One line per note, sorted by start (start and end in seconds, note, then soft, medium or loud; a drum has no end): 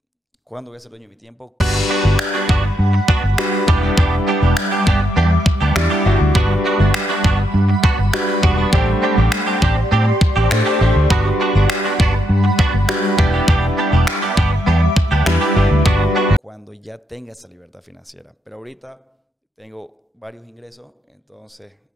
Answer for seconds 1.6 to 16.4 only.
1.60 1.79 G1 loud
1.60 2.59 G3 medium
1.60 8.69 G3 medium
1.60 1.76 B3 medium
1.60 2.59 D4 medium
1.60 1.77 D4 medium
1.60 2.59 F#4 medium
1.60 1.77 F#4 medium
1.60 2.59 B4 medium
1.60 3.66 F#5 medium
1.60 3.66 B5 medium
1.60 kick loud
1.60 crash medium
1.89 2.02 B3 medium
1.89 2.03 D4 medium
1.89 2.03 F#4 medium
2.04 2.14 G1 medium
2.04 2.18 B3 soft
2.04 2.18 D4 soft
2.04 2.17 F#4 medium
2.19 finger snap loud
2.34 2.48 B3 soft
2.34 2.47 D4 medium
2.34 2.47 F#4 medium
2.49 2.69 G1 medium
2.49 2.65 B3 medium
2.49 2.63 D4 medium
2.49 2.62 F#4 medium
2.49 kick medium
2.64 muted clean electric guitar stroke soft
2.79 2.98 G2 loud
2.93 muted clean electric guitar stroke medium
3.08 3.25 B3 medium
3.08 3.23 D4 medium
3.08 3.22 F#4 medium
3.08 kick medium
3.23 3.33 G1 medium
3.23 muted clean electric guitar stroke soft
3.38 3.63 G3 medium
3.38 3.63 D4 medium
3.38 3.63 F#4 medium
3.38 3.63 B4 medium
3.38 finger snap loud
3.38 muted clean electric guitar stroke soft
3.53 muted clean electric guitar stroke soft
3.68 3.87 E1 medium
3.68 4.67 G3 medium
3.68 3.82 B3 medium
3.68 4.67 D4 medium
3.68 3.82 D4 medium
3.68 4.67 E4 medium
3.68 3.81 G4 medium
3.68 4.67 B4 loud
3.68 6.32 E5 medium
3.68 6.32 D6 medium
3.68 kick medium
3.82 3.96 B3 medium
3.82 3.96 D4 medium
3.82 3.96 G4 medium
3.97 4.17 E1 loud
3.97 4.14 B3 medium
3.97 4.14 D4 medium
3.97 4.15 G4 medium
3.97 kick loud
4.27 4.40 B3 medium
4.27 4.40 D4 medium
4.27 4.41 G4 medium
4.42 4.52 E1 loud
4.42 4.56 B3 soft
4.42 4.55 D4 medium
4.42 4.55 G4 medium
4.57 finger snap loud
4.57 muted clean electric guitar stroke soft
4.71 4.85 B3 medium
4.71 4.85 D4 medium
4.71 4.85 G4 medium
4.86 5.06 G1 medium
4.86 5.03 B3 medium
4.86 5.01 D4 medium
4.86 5.00 G4 medium
4.86 kick medium
5.01 muted clean electric guitar stroke soft
5.16 5.36 E2 loud
5.16 5.33 B3 medium
5.16 5.31 D4 loud
5.16 5.30 G4 medium
5.31 muted clean electric guitar stroke medium
5.46 muted clean electric guitar stroke soft
5.46 kick medium
5.61 5.71 D2 medium
5.61 5.74 B3 medium
5.61 5.74 D4 medium
5.61 5.74 G4 medium
5.75 5.86 E2 loud
5.75 6.00 G3 medium
5.75 6.01 D4 medium
5.75 6.01 E4 medium
5.75 6.01 D5 medium
5.75 finger snap loud
5.75 muted clean electric guitar stroke soft
5.90 6.04 B3 medium
5.90 6.05 D4 medium
5.90 6.05 G4 medium
6.05 6.15 G1 medium
6.05 6.30 G3 medium
6.05 6.18 B3 medium
6.05 6.30 D4 medium
6.05 6.19 D4 medium
6.05 6.30 E4 medium
6.05 6.30 F#4 medium
6.05 6.19 G4 medium
6.20 6.30 D2 medium
6.20 muted clean electric guitar stroke soft
6.35 6.55 G1 loud
6.35 7.34 G3 medium
6.35 6.52 B3 medium
6.35 7.34 D4 medium
6.35 6.52 D4 medium
6.35 7.35 F#4 medium
6.35 6.52 F#4 medium
6.35 7.35 B4 medium
6.35 8.70 F#5 medium
6.35 8.70 B5 medium
6.35 kick loud
6.64 6.78 B3 medium
6.64 6.78 D4 medium
6.64 6.78 F#4 medium
6.79 6.89 G1 medium
6.79 6.93 B3 soft
6.79 6.93 D4 medium
6.79 6.93 F#4 medium
6.94 finger snap loud
7.09 7.23 B3 soft
7.09 7.23 D4 medium
7.09 7.22 F#4 medium
7.24 7.44 G1 medium
7.24 7.41 B3 medium
7.24 7.39 D4 medium
7.24 7.38 F#4 medium
7.24 kick medium
7.39 muted clean electric guitar stroke medium
7.54 7.73 G2 loud
7.69 muted clean electric guitar stroke soft
7.83 8.00 B3 medium
7.83 7.98 D4 medium
7.83 7.97 F#4 medium
7.83 kick medium
7.98 8.08 G1 medium
7.98 muted clean electric guitar stroke soft
8.13 8.38 G3 medium
8.13 8.38 D4 medium
8.13 8.38 F#4 medium
8.13 8.38 B4 medium
8.13 finger snap loud
8.13 muted clean electric guitar stroke soft
8.28 muted clean electric guitar stroke soft
8.43 8.63 E1 medium
8.43 8.68 G3 medium
8.43 8.58 B3 medium
8.43 8.68 D4 medium
8.43 8.57 D4 medium
8.43 8.68 F#4 medium
8.43 8.56 F#4 loud
8.43 8.68 B4 medium
8.43 kick medium
8.57 8.71 B3 medium
8.57 8.71 D4 medium
8.57 8.71 F#4 medium
8.72 8.92 A1 loud
8.72 9.72 A3 medium
8.72 8.89 C4 medium
8.72 9.72 D4 medium
8.72 8.89 D4 medium
8.72 11.08 G4 medium
8.72 9.72 G4 medium
8.72 8.90 G4 medium
8.72 9.72 C5 medium
8.72 11.08 D5 medium
8.72 11.08 C6 medium
8.72 kick loud
9.02 9.15 C4 medium
9.02 9.16 D4 medium
9.02 9.16 G4 medium
9.17 9.27 A1 loud
9.17 9.31 C4 soft
9.17 9.30 D4 soft
9.17 9.30 G4 medium
9.32 finger snap loud
9.47 9.60 C4 medium
9.47 9.60 D4 medium
9.47 9.60 G4 medium
9.61 9.82 A1 medium
9.61 9.78 C4 medium
9.61 9.76 D4 medium
9.61 9.75 G4 medium
9.61 kick medium
9.76 muted clean electric guitar stroke soft
9.91 10.11 A2 loud
9.91 10.08 C4 medium
9.91 10.06 D4 medium
9.91 10.05 G4 medium
10.06 muted clean electric guitar stroke soft
10.21 muted clean electric guitar stroke soft
10.21 kick medium
10.36 10.46 A1 medium
10.36 10.50 C4 medium
10.36 10.49 D4 medium
10.36 10.49 G4 medium
10.51 10.61 A2 loud
10.51 10.76 A3 medium
10.51 10.76 D4 medium
10.51 10.76 G4 medium
10.51 10.76 C5 medium
10.51 finger snap loud
10.65 10.79 C4 medium
10.65 10.80 D4 medium
10.65 10.80 G4 medium
10.80 10.90 A1 medium
10.80 11.05 A3 medium
10.80 10.94 C4 medium
10.80 11.06 D4 medium
10.80 10.94 D4 medium
10.80 11.06 G4 medium
10.80 10.94 G4 medium
10.80 11.06 C5 medium
10.95 11.05 D2 medium
10.95 muted clean electric guitar stroke soft
11.10 11.30 G1 loud
11.10 12.10 G3 medium
11.10 13.16 G3 medium
11.10 11.27 B3 medium
11.10 12.10 D4 medium
11.10 11.27 D4 medium
11.10 12.10 F#4 medium
11.10 11.28 F#4 loud
11.10 12.10 B4 medium
11.10 13.16 F#5 medium
11.10 13.16 B5 medium
11.10 kick loud
11.40 11.53 B3 medium
11.40 11.53 D4 medium
11.40 11.54 F#4 medium
11.55 11.65 G1 medium
11.55 11.68 B3 medium
11.55 11.68 D4 medium
11.55 11.68 F#4 medium
11.70 finger snap loud
11.70 muted clean electric guitar stroke soft
11.84 11.98 B3 soft
11.84 11.98 D4 medium
11.84 11.98 F#4 medium
11.99 12.19 G1 medium
11.99 12.16 B3 medium
11.99 12.14 D4 medium
11.99 12.13 F#4 medium
11.99 kick medium
12.14 muted clean electric guitar stroke soft
12.29 12.49 G2 loud
12.44 muted clean electric guitar stroke soft
12.59 12.75 B3 medium
12.59 12.73 D4 medium
12.59 12.72 F#4 medium
12.59 kick loud
12.74 12.83 G1 medium
12.74 muted clean electric guitar stroke soft
12.88 13.13 G3 medium
12.88 13.13 D4 medium
12.88 13.13 F#4 medium
12.88 13.14 B4 medium
12.88 finger snap loud
12.88 muted clean electric guitar stroke soft
13.03 muted clean electric guitar stroke soft
13.18 13.38 E1 medium
13.18 14.17 G3 medium
13.18 16.37 G3 medium
13.18 13.33 B3 medium
13.18 14.18 D4 medium
13.18 13.32 D4 medium
13.18 14.18 E4 medium
13.18 13.32 G4 medium
13.18 14.18 B4 loud
13.18 15.83 E5 medium
13.18 15.83 D6 medium
13.18 kick medium
13.33 13.47 B3 medium
13.33 13.46 D4 medium
13.33 13.46 G4 medium
13.48 13.68 E1 loud
13.48 13.64 B3 medium
13.48 13.65 D4 medium
13.48 13.65 G4 medium
13.48 kick loud
13.77 13.91 B3 medium
13.77 13.91 D4 medium
13.77 13.91 G4 medium
13.92 14.02 E1 medium
13.92 14.06 B3 medium
13.92 14.06 D4 medium
13.92 14.05 G4 medium
14.07 finger snap loud
14.22 14.36 B3 soft
14.22 14.35 D4 medium
14.22 14.35 G4 medium
14.37 14.57 G1 medium
14.37 14.54 B3 medium
14.37 14.51 D4 medium
14.37 14.50 G4 medium
14.37 kick medium
14.52 muted clean electric guitar stroke soft
14.66 14.86 E2 loud
14.66 14.83 B3 medium
14.66 14.81 D4 medium
14.66 14.80 G4 medium
14.81 muted clean electric guitar stroke medium
14.96 muted clean electric guitar stroke soft
14.96 kick medium
15.11 15.21 D2 medium
15.11 15.25 B3 medium
15.11 15.25 D4 medium
15.11 15.24 G4 medium
15.26 15.36 E2 loud
15.26 15.51 G3 medium
15.26 15.51 D4 medium
15.26 15.51 E4 medium
15.26 15.51 B4 medium
15.26 finger snap loud
15.41 15.54 B3 medium
15.41 15.55 D4 medium
15.41 15.56 G4 medium
15.56 15.66 G1 medium
15.56 15.81 G3 medium
15.56 15.69 B3 medium
15.56 15.81 D4 medium
15.56 15.69 D4 medium
15.56 15.81 E4 medium
15.56 15.69 G4 medium
15.56 15.81 B4 medium
15.71 15.81 D2 medium
15.71 muted clean electric guitar stroke soft
15.85 16.05 G1 loud
15.85 16.37 G3 medium
15.85 16.02 B3 medium
15.85 16.37 D4 medium
15.85 16.02 D4 medium
15.85 16.37 F#4 medium
15.85 16.03 F#4 medium
15.85 16.37 B4 medium
15.85 16.37 F#5 medium
15.85 16.37 B5 medium
15.85 kick loud
16.15 16.28 B3 medium
16.15 16.29 D4 medium
16.15 16.29 F#4 medium
16.30 16.37 G1 loud
16.30 16.37 B3 medium
16.30 16.37 D4 medium
16.30 16.37 F#4 medium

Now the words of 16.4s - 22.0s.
Cuando ya tenga esa libertad financiera. Pero ahorita tengo varios ingresos, entonces